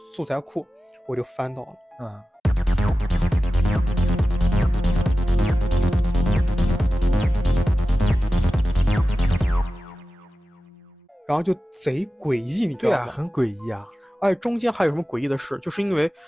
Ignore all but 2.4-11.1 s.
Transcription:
<<
  \new Staff \with { instrumentName = "Ambient pad" } { \clef bass \time 4/4 \key f \minor \tempo 4 = 138 f1~ | f1~ | f1~ | f1 |
r1 | }
  \new Staff \with { instrumentName = "Acid bass" } { \clef bass \time 4/4 \key f \minor f,16 f,16 f,16 aes,16 aes16 aes,16 f,16 f,16 f,16 f,16 f,16 aes,16 aes16 aes,16 f,16 f,16 | f,16 f,16 f,16 aes,16 aes16 aes,16 f,16 f,16 f,16 f,16 f,16 aes,16 aes16 aes,16 f,16 f,16 | f,16 f,16 f,16 aes,16 aes16 aes,16 f,16 f,16 f,16 f,16 f,16 aes,16 aes16 aes,16 f,16 f,16 | f,16 f,16 f,16 aes,16 aes16 aes,16 f,16 f,16 f,16 f,16 f,16 aes,16 aes16 aes,16 f,16 f,16 |
f,8 r2. r8 | }
  \new Staff \with { instrumentName = "Detuned saw bass" } { \clef bass \time 4/4 \key f \minor r8 f,,16 f,,16 r8 ees,,16 r8. f,,16 r8. f,,16 r16 | r8 f,,16 f,,16 r8 ees,,16 r8. f,,16 r8. f,,16 r16 | r8 f,,16 f,,16 r8 ees,,16 r8. f,,16 r8. f,,16 r16 | r8 f,,16 f,,16 r8 ees,,16 r8. f,,16 r8. f,,16 r16 |
f,,8 r2. r8 | }
  \new DrumStaff \with { instrumentName = "Drums" } \drummode { \time 4/4 <hh bd>16 hh16 hho16 hh16 <hh bd>16 hh16 hho16 hh16 <hh bd>16 hh16 hho16 hh16 <hh bd>16 hh16 hho16 hh16 | <hh bd>16 hh16 hho16 hh16 <hh bd>16 hh16 hho16 hh16 <hh bd>16 hh16 hho16 hh16 <hh bd>16 hh16 hho16 hh16 | <hh bd>16 hh16 hho16 hh16 <hh bd>16 hh16 hho16 hh16 <hh bd>16 hh16 hho16 hh16 <hh bd>16 hh16 hho16 hh16 | <hh bd>16 hh16 hho16 hh16 <hh bd>16 hh16 hho16 hh16 <hh bd>16 hh16 hho16 hh16 <hh bd>16 hh16 hho16 hh16 |
bd4 r4 r4 r4 | }
>>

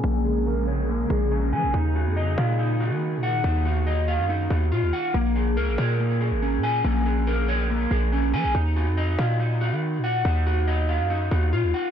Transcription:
<<
  \new Staff \with { instrumentName = "Clean electric guitar" } { \time 4/4 \key bes \minor \tempo 4 = 141 <bes des' aes' aes''>8 aes'8 bes'8 des''8 bes8 aes'8 des'8 aes''8 | ees'8 ges'8 ees''8 f''8 ees'8 ges'4 ges''8 | ees'8 ges'8 ees''8 f''8 ees'8 ges'8 f'8 ges''8 | bes8 aes'8 bes'8 des''8 bes8 aes'8 des'8 aes''8 |
bes8 aes'8 bes'8 des''8 bes8 aes'8 des'8 aes''8 | ees'8 ges'8 ees''8 f''8 ees'8 ges'4 ges''8 | ees'8 ges'8 ees''8 f''8 ees'8 ges'8 f'8 ges''8 | }
  \new Staff \with { instrumentName = "Ambient pad" } { \clef bass \time 4/4 \key bes \minor << { <bes aes'>1~ | <bes aes'>1~ | <bes aes'>1 | r1 |
r1 | r1 | r1 | } \\ { <des aes>1 | ees1~ | ees1 | r1 |
r1 | r1 | r1 | } >> }
  \new Staff \with { instrumentName = "808-style bass" } { \clef bass \time 4/4 \key bes \minor bes,,2~ bes,,8 bes,,4 f16 bes,,16 | ees,8. f,8. bes,4~ bes,16 ees8~ ees32 bes,8~ bes,32 | ees,4.~ ees,16 ges,8. ees,8 bes,16 ees,16 r8 | bes,,4 des,16 bes,,16 bes,4~ bes,16 aes,,8~ aes,,32 bes,8~ bes,32 |
bes,,2~ bes,,8 bes,,4 f16 bes,,16 | ees,8. f,8. bes,4~ bes,16 ees8~ ees32 bes,8~ bes,32 | ees,4.~ ees,16 ges,8. ees,8 bes,16 ees,16 r8 | }
>>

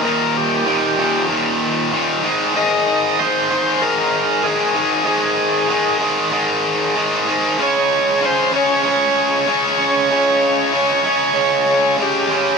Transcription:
<<
  \new Staff \with { instrumentName = "Tonewheel organ" } { \time 4/4 \key aes \major \tempo 4 = 95 bes'8 g'4. r2 | ees''4 c''4 bes'4 aes'4 | aes'4. r2 r8 | des''4 c''8 des''2~ des''8~ |
des''2. g'4 | }
  \new Staff \with { instrumentName = "Distorted electric guitar" } { \clef bass \time 4/4 \key aes \major <ees, bes, ees>4 <ees, bes, ees>8 <ees, bes, ees>8 <ees, bes, ees>4 <ees, bes, ees>8 <aes, ees aes>8 | <aes, ees aes>4 <aes, ees aes>8 <aes, ees aes>8 <aes, ees aes>4 <aes, ees aes>8 <aes, ees aes>8 | <aes, ees aes>4 <aes, ees aes>8 <aes, ees aes>8 <aes, ees aes>4 <aes, ees aes>8 <aes, ees aes>8 | <des aes des'>4 <des aes des'>8 <des aes des'>8 <des aes des'>4 <des aes des'>8 <des aes des'>8 |
<des aes des'>4 <des aes des'>8 <des aes des'>8 <des aes des'>4 <des aes des'>8 <des aes des'>8 | }
>>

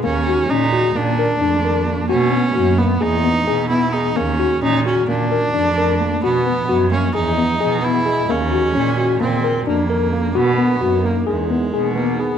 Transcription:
<<
  \new Staff \with { instrumentName = "Ambient pad" } { \time 9/8 \key ees \phrygian \tempo 4. = 87 << { r1 r8 | r1 r8 | r1 r8 | dis''1~ dis''8 |
r1 r8 | dis'1~ dis'8 | } \\ { r1 r8 | r1 r8 | r2 f2~ f8~ | f2 r2 r8 |
r2 bes'2~ bes'8~ | bes'2 r2 r8 | } >> }
  \new Staff \with { instrumentName = "Tine electric piano" } { \time 9/8 \key ees \phrygian bes8 ges'8 des'8 ges'8 bes8 bes'8 d'8 bes'8 bes8 | fis'8 b8 fis'8 ais8 gis'8 b8 gis'8 b8 gis'8 | bes8 ges'8 des'8 ges'8 bes8 bes'8 d'8 bes'8 bes8 | fis'8 b8 fis'8 ais8 gis'8 b8 gis'8 b8 gis'8 |
bes8 ges'8 des'8 ges'8 bes8 bes'8 d'8 bes'8 bes8 | fis'8 b8 fis'8 ais8 gis'8 b8 gis'8 b8 gis'8 | }
  \new Staff \with { instrumentName = "Viola" } { \time 9/8 \key ees \phrygian des'4 ees'4 d'2~ d'8 | des'4. b8 dis'4. e'8 dis'8 | des'4 ees'8 des'8 d'2~ d'8 | b4. des'8 dis'4. e'4 |
des'2 c'4 bes4. | b4. ais8 gis4. bes8 b8 | }
  \new Staff \with { instrumentName = "Cello" } { \clef bass \time 9/8 \key ees \phrygian ees,4 bes,4 bes,4 f,4. | b,4 fis,4 e,4 b,4. | ees,4 bes,4 bes,4 f,4. | b,4 fis,4 e,4 b,4. |
ees,4 bes,4 bes,4 f,4. | b,4 fis,4 e,4 b,4. | }
>>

